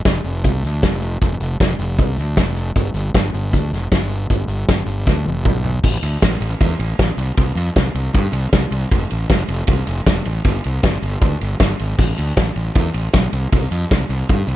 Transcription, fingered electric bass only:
0.05 0.23 F1 medium
0.24 0.42 F1 medium
0.45 0.62 C2 medium
0.63 0.81 D2 medium
0.83 1.19 F1 medium
1.22 1.39 F1 medium
1.40 1.58 F1 medium
1.60 1.78 F1 medium
1.79 1.97 F1 medium
1.98 2.16 C2 medium
2.17 2.35 D2 medium
2.37 2.73 F1 medium
2.76 2.93 G1 medium
2.94 3.12 G1 medium
3.14 3.32 G1 medium
3.34 3.52 G1 medium
3.53 3.71 D2 medium
3.71 3.90 F1 medium
3.92 4.28 G1 medium
4.30 4.47 G1 medium
4.47 4.66 G1 medium
4.69 4.85 G1 medium
4.86 5.05 G1 medium
5.07 5.25 D2 medium
5.26 5.44 F1 medium
5.45 5.81 B1 medium
5.84 5.97 A1 medium
6.03 6.16 D2 medium
6.23 6.35 A1 medium
6.40 6.54 A1 medium
6.61 6.74 E2 medium
6.79 6.92 A1 medium
6.99 7.12 A1 medium
7.17 7.30 C2 medium
7.37 7.50 C2 medium
7.55 7.69 F2 loud
7.76 7.89 C2 medium
7.95 8.08 C2 medium
8.14 8.27 G2 medium
8.32 8.46 C2 medium
8.52 8.65 C2 medium
8.71 8.84 C2 medium
8.91 9.04 F1 loud
9.12 9.24 A1 medium
9.30 9.43 F1 medium
9.48 9.61 F1 medium
9.67 9.80 C2 medium
9.87 10.00 F1 medium
10.06 10.19 F1 medium
10.26 10.39 A1 medium
10.45 10.58 G1 loud
10.65 10.78 C2 medium
10.83 10.96 G1 medium
11.02 11.15 G1 medium
11.21 11.34 D2 medium
11.41 11.54 G1 medium
11.60 11.73 G1 medium
11.80 11.93 G#1 medium
11.99 12.12 A1 loud
12.18 12.31 D2 medium
12.37 12.50 A1 medium
12.56 12.69 A1 loud
12.75 12.88 E2 medium
12.94 13.07 A1 medium
13.14 13.27 B1 medium
13.33 13.46 C2 medium
13.52 13.65 C2 loud
13.71 13.84 F2 medium
13.91 14.04 C2 loud
14.09 14.22 C2 loud
14.30 14.42 G2 medium
14.47 14.56 C2 medium

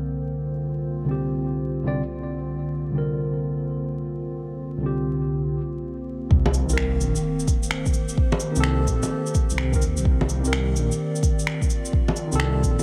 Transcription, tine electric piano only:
0.00 1.01 C2 medium
0.00 1.02 D3 medium
0.00 1.04 C4 medium
0.00 1.05 A#4 medium
1.03 1.82 C2 medium
1.03 1.83 D3 medium
1.09 1.84 C4 medium
1.09 1.85 G4 medium
1.84 2.00 C2 medium
1.84 2.01 D3 medium
1.84 2.02 C4 medium
1.88 2.02 D5 medium
2.90 4.76 C2 medium
2.90 4.77 D3 medium
2.95 4.79 C4 medium
2.95 4.80 A#4 medium
4.78 5.56 C2 medium
4.78 5.58 D3 medium
4.83 5.59 C4 medium
4.83 5.60 G4 medium
6.65 8.51 D#3 medium
6.65 8.53 C4 medium
6.73 8.55 A#4 medium
8.52 9.31 D#3 medium
8.56 9.33 C4 medium
8.60 9.35 A4 medium
9.72 9.82 D#3 loud
9.72 9.83 C4 medium
9.72 9.84 A#4 loud
10.40 12.26 D#3 medium
10.44 12.28 C4 medium
10.44 12.30 A#4 medium
12.27 12.82 D#3 medium
12.32 12.82 C4 medium
12.32 12.82 A4 medium

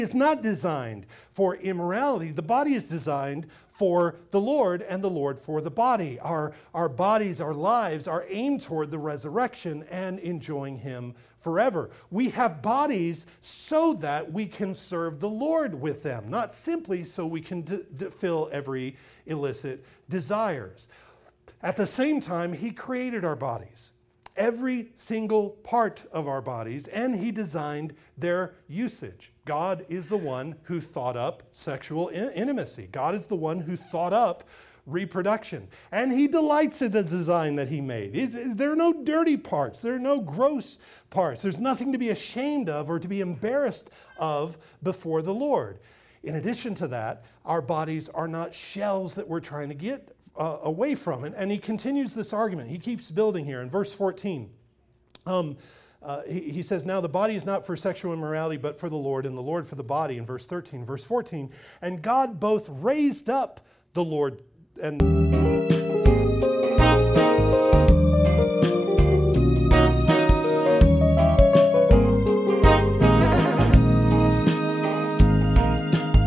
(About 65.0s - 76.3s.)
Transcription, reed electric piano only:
65.00 65.47 E3 medium
65.00 65.47 G3 soft
65.00 65.47 C#4 medium
65.00 65.46 G4 medium
65.45 65.95 A#4 medium
65.94 66.44 G#4 medium
66.06 66.57 A#3 soft
66.06 66.57 C4 medium
66.06 66.57 G4 medium
66.43 66.93 C5 medium
66.92 67.14 G#4 medium
67.17 67.54 A#4 medium
67.53 68.09 C5 loud
67.88 68.39 F3 medium
67.88 68.40 G3 soft
67.88 68.40 D4 medium
68.13 68.38 D5 medium
68.38 68.63 A#4 medium
68.63 68.87 F4 medium
68.88 69.12 G4 medium
69.12 69.80 F#4 medium
69.34 69.86 D#3 medium
69.34 69.86 A#3 medium
69.34 69.86 C#4 medium
69.34 69.86 F4 medium
70.44 70.66 A#4 medium
70.66 71.03 C#5 medium
70.81 71.32 E3 medium
70.81 71.32 G3 soft
70.81 71.32 C#4 medium
71.01 71.18 D#5 medium
71.17 71.39 E5 loud
71.38 71.52 C#5 loud
71.53 71.76 C#5 loud
71.74 71.91 B4 loud
71.89 72.96 G3 medium
71.89 72.96 A#3 medium
71.89 72.97 C4 medium
71.89 72.28 A#4 medium
72.26 72.36 G#4 medium
72.47 73.17 G4 medium
73.00 73.51 D#3 medium
73.00 73.51 G#3 medium
73.00 73.51 C4 medium
73.73 74.79 D#3 medium
73.73 74.79 G#3 soft
73.73 74.80 C4 medium
75.20 75.53 D#3 soft
75.20 75.53 G#3 soft
75.20 75.53 C4 medium

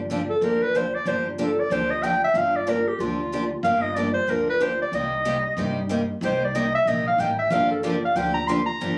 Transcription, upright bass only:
0.00 0.29 G1 medium
0.41 0.93 D2 medium
1.05 1.57 G1 medium
1.70 2.22 D2 medium
2.34 2.86 G1 medium
2.99 3.51 D2 medium
3.63 4.15 G1 loud
4.27 4.79 D2 medium
4.92 5.44 C2 medium
5.57 6.09 G2 medium
6.21 6.73 C2 medium
6.85 7.13 A#1 medium
7.18 7.46 A1 medium
7.51 8.02 G1 loud
8.16 8.67 D2 medium
8.82 8.97 G1 loud

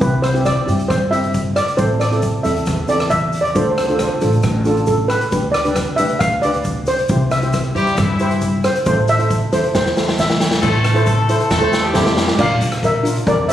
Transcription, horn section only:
7.75 7.96 G3 medium
7.75 7.96 G4 loud
7.97 8.52 E3 medium
7.97 8.52 E4 loud
10.62 11.03 A3 loud
10.62 11.03 A4 loud
11.07 11.48 A3 medium
11.07 11.48 A4 loud
11.50 11.81 A3 loud
11.50 11.81 A4 loud
11.84 12.39 G3 medium
11.84 12.39 G4 medium

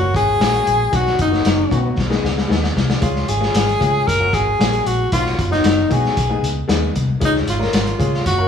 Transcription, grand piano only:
0.00 0.30 F#3 medium
0.00 0.30 A#3 medium
0.00 0.30 C#4 medium
0.00 0.30 F#4 medium
0.40 0.79 F#3 medium
0.40 0.47 G#3 soft
0.40 0.79 C#4 medium
0.40 0.80 F#4 medium
0.46 0.82 A#3 medium
0.91 1.21 F#3 medium
0.91 1.22 B3 medium
0.91 1.22 D#4 medium
0.91 1.22 F#4 medium
1.31 1.61 F#3 medium
1.31 1.61 B3 medium
1.31 1.61 D#4 medium
1.31 1.61 F#4 medium
1.71 1.97 F#3 medium
1.71 1.97 B3 medium
1.71 1.98 D#4 medium
1.71 1.98 F#4 medium
2.10 2.40 G#3 medium
2.10 2.40 B3 medium
2.10 2.40 D#4 medium
2.10 2.40 G#4 medium
2.48 2.88 G#3 medium
2.48 2.88 B3 medium
2.48 2.88 D#4 medium
2.48 2.89 G#4 medium
3.01 3.31 G#3 medium
3.01 3.31 C#4 medium
3.01 3.31 F4 medium
3.01 3.31 G#4 medium
3.40 3.70 G#3 medium
3.40 3.70 C#4 medium
3.40 3.70 F4 medium
3.40 3.70 G#4 medium
3.80 4.07 G#3 medium
3.80 4.07 C#4 medium
3.80 4.07 F4 medium
3.80 4.07 G#4 medium
4.20 4.49 F#3 medium
4.20 4.49 A#3 medium
4.20 4.50 C#4 medium
4.20 4.50 F#4 medium
4.59 4.98 F#3 medium
4.59 4.98 A#3 medium
4.59 4.98 C#4 medium
4.59 4.66 G4 medium
4.67 5.02 G#4 medium
5.12 5.41 F#3 medium
5.12 5.42 B3 medium
5.12 5.42 D#4 medium
5.12 5.42 F#4 medium
5.51 5.80 F#3 medium
5.51 5.80 B3 medium
5.51 5.80 D#4 medium
5.51 5.80 F#4 medium
5.89 6.16 F#3 medium
5.89 6.16 B3 medium
5.89 6.16 D#4 medium
5.89 6.16 F#4 medium
6.29 6.58 G#3 medium
6.29 6.59 B3 medium
6.29 6.59 D#4 medium
6.29 6.59 G#4 medium
6.68 7.07 G#3 medium
6.68 7.07 B3 medium
6.68 7.07 D#4 medium
6.68 7.07 G#4 medium
7.20 7.50 G#3 medium
7.20 7.50 C#4 medium
7.20 7.50 F4 medium
7.20 7.50 G#4 medium
7.59 7.88 G#3 medium
7.59 7.89 C#4 medium
7.59 7.89 F4 medium
7.59 7.89 A#4 medium
7.99 8.25 G#3 medium
7.99 8.25 C#4 medium
7.99 8.25 F4 medium
7.99 8.26 G#4 medium
8.37 8.47 A#3 medium
8.37 8.47 C#4 medium
8.37 8.47 F#4 medium
8.37 8.47 A#4 medium

